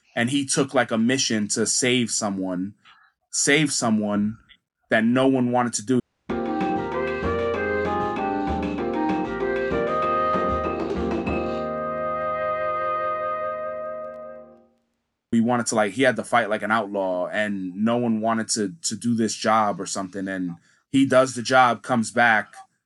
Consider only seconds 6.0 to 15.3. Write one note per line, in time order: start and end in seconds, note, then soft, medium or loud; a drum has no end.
6.29 6.73 D#2 medium
6.29 6.51 A#3 medium
6.29 6.51 C4 medium
6.29 6.51 F4 medium
6.29 6.51 G4 loud
6.29 high bongo medium
6.29 high conga soft
6.29 high timbale medium
6.29 long guiro medium
6.45 6.75 D#4 medium
6.45 6.75 G4 medium
6.45 high bongo soft
6.45 high conga soft
6.45 high timbale medium
6.60 6.83 A#3 medium
6.60 6.83 C4 medium
6.60 6.83 F4 medium
6.60 6.83 G4 medium
6.60 high bongo medium
6.60 high conga loud
6.60 high timbale medium
6.60 low timbale medium
6.60 short guiro medium
6.60 claves medium
6.76 7.19 D#2 medium
6.76 6.91 G4 medium
6.76 6.92 A#4 medium
6.76 high bongo soft
6.76 high conga soft
6.76 short guiro medium
6.91 7.13 A#3 medium
6.91 7.13 C4 medium
6.91 7.13 F4 medium
6.91 7.13 G4 medium
6.91 7.25 G4 medium
6.91 7.26 C5 medium
6.91 high bongo medium
6.91 high conga soft
6.91 high timbale medium
6.91 long guiro medium
7.07 high conga soft
7.07 high timbale medium
7.07 claves medium
7.22 7.95 F2 medium
7.22 7.44 A#3 medium
7.22 7.44 C4 medium
7.22 7.45 F4 medium
7.22 7.45 G4 medium
7.22 7.56 A#4 medium
7.22 7.57 D5 medium
7.22 high bongo soft
7.22 low bongo medium
7.22 high conga medium
7.22 low timbale medium
7.22 short guiro medium
7.38 high bongo soft
7.38 high timbale medium
7.38 short guiro medium
7.54 7.76 G#3 medium
7.54 7.75 C4 medium
7.54 7.76 D#4 medium
7.54 7.76 G4 medium
7.54 7.85 G#4 medium
7.54 7.85 C5 medium
7.54 high bongo medium
7.54 high conga soft
7.54 high timbale medium
7.54 long guiro medium
7.54 claves medium
7.69 high bongo soft
7.69 high conga soft
7.85 8.07 G#3 medium
7.85 8.07 C4 medium
7.85 8.07 D#4 medium
7.85 8.14 F4 medium
7.85 8.07 G4 medium
7.85 8.14 G#4 medium
7.85 high bongo medium
7.85 high conga medium
7.85 high timbale medium
7.85 low timbale medium
7.85 short guiro medium
8.00 8.43 A#1 medium
8.00 high conga soft
8.00 short guiro medium
8.16 8.38 G#3 medium
8.16 8.38 C4 medium
8.16 8.60 D4 medium
8.16 8.38 D4 medium
8.16 8.38 G4 medium
8.16 8.60 G4 medium
8.16 high bongo medium
8.16 high conga soft
8.16 high timbale medium
8.16 claves medium
8.32 high conga soft
8.47 9.19 D#2 medium
8.47 8.69 G#3 medium
8.47 8.69 C4 medium
8.47 8.69 D4 medium
8.47 8.69 G4 medium
8.47 high bongo soft
8.47 low bongo medium
8.47 high conga medium
8.47 high timbale medium
8.47 low timbale medium
8.47 short guiro medium
8.62 high bongo soft
8.62 high conga medium
8.62 high timbale medium
8.62 short guiro medium
8.62 claves medium
8.78 9.00 A#3 medium
8.78 9.00 C4 medium
8.78 9.00 F4 medium
8.78 9.00 G4 loud
8.78 high bongo medium
8.78 high conga soft
8.78 high timbale medium
8.93 9.26 D#4 medium
8.93 9.27 G4 medium
8.93 high bongo soft
8.93 high conga soft
8.93 high timbale medium
9.09 9.31 A#3 medium
9.09 9.31 C4 medium
9.09 9.31 F4 medium
9.09 9.31 G4 medium
9.09 high bongo medium
9.09 high conga loud
9.09 high timbale medium
9.09 low timbale medium
9.09 short guiro medium
9.09 claves medium
9.24 9.68 A#1 medium
9.24 9.40 G4 medium
9.24 9.41 A#4 medium
9.24 high bongo soft
9.24 high conga soft
9.24 short guiro medium
9.40 9.62 A#3 medium
9.40 9.62 C4 medium
9.40 9.62 F4 medium
9.40 9.69 G4 medium
9.40 9.62 G4 medium
9.40 9.70 C5 medium
9.40 high bongo medium
9.40 high conga soft
9.40 high timbale medium
9.40 long guiro medium
9.56 high conga soft
9.56 high timbale medium
9.56 claves medium
9.71 10.43 D#2 medium
9.71 9.93 A#3 medium
9.71 9.93 C4 medium
9.71 9.93 F4 medium
9.71 9.93 G4 medium
9.71 9.88 A#4 medium
9.71 9.90 D5 loud
9.71 high bongo soft
9.71 low bongo medium
9.71 high conga medium
9.71 low timbale medium
9.71 short guiro medium
9.87 10.96 C5 medium
9.87 10.96 D#5 medium
9.87 high bongo soft
9.87 high timbale medium
9.87 short guiro medium
10.02 10.24 A#3 medium
10.02 10.24 C4 medium
10.02 10.24 F4 medium
10.02 10.25 G4 medium
10.02 high bongo medium
10.02 high conga soft
10.02 high timbale medium
10.02 long guiro medium
10.02 claves medium
10.18 high bongo soft
10.18 high conga soft
10.33 10.55 A#3 medium
10.33 10.55 C4 medium
10.33 10.55 F4 medium
10.33 10.55 G4 medium
10.33 high bongo medium
10.33 high conga medium
10.33 high timbale loud
10.33 short guiro medium
10.48 10.92 D#2 medium
10.48 high bongo soft
10.48 high conga soft
10.48 high timbale medium
10.48 short guiro medium
10.64 10.87 A#3 medium
10.64 10.87 C4 medium
10.64 10.87 F4 medium
10.64 10.87 G4 loud
10.64 high bongo medium
10.64 high conga soft
10.64 low timbale medium
10.64 long guiro medium
10.64 claves medium
10.80 high bongo medium
10.80 high conga soft
10.80 low timbale medium
10.90 high bongo medium
10.95 11.23 D#2 medium
10.95 11.17 A#3 medium
10.95 11.17 C4 medium
10.95 11.18 F4 medium
10.95 11.18 G4 loud
10.95 high conga medium
10.95 short guiro medium
11.00 low bongo medium
11.11 low bongo medium
11.11 high conga medium
11.11 low timbale loud
11.11 short guiro medium
11.11 claves medium
11.24 14.51 D#2 medium
11.24 14.49 A#3 medium
11.24 14.50 C4 medium
11.24 14.52 F4 medium
11.24 14.51 C5 medium
11.24 14.52 D#5 medium
11.24 low bongo medium
11.24 low conga loud
11.24 low timbale medium
11.24 long guiro medium
11.24 claves loud
11.29 14.53 G4 medium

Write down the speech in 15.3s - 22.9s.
He wanted to like he had to fight like an outlaw, and no one wanted to to do this job or something. And he does the job, comes back,